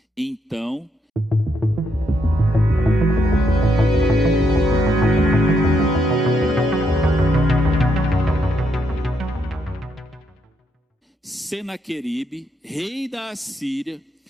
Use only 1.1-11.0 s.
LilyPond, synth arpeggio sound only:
\new Staff \with { instrumentName = "Synth arpeggio sound" } { \clef bass \time 4/4 \key a \lydian \tempo 4 = 97 a,16 a,16 dis,16 a,16 e16 cis,16 cis,16 e,16 a,16 a,16 dis,16 a,16 e16 e,16 cis,16 e,16 | a,16 a,16 dis,16 a,16 e16 cis,16 cis,16 e,16 a,16 a,16 dis,16 a,16 e16 e,16 cis,16 e,16 | b,16 b,16 dis,16 b,16 fis16 dis,16 dis,16 fis,16 b,16 b,16 dis,16 b,16 fis16 fis,16 dis,16 fis,16 | b,16 b,16 dis,16 b,16 fis16 dis,16 dis,16 fis,16 b,16 b,16 b,16 fis,16 a,16 b,16 b,16 a,16 | }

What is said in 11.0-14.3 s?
Senaqueribe, rei da Assíria,